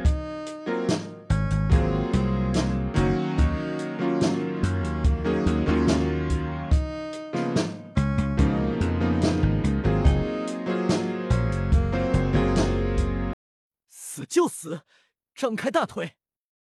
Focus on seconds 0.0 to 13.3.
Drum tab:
HH |x-x-x-xxx-x-x-x-|x-x-x-xxx-x-x-x-|x-x-x-xxx-x-x-x-|x-x-x-xxx-x-x-x-|
SD |----o-------o---|----o-------o---|---oo-------o---|----o-------o---|
BD |o-------o-------|o-------o-----o-|o-------o-------|o-------o-----o-|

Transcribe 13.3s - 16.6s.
死就死，张开大腿！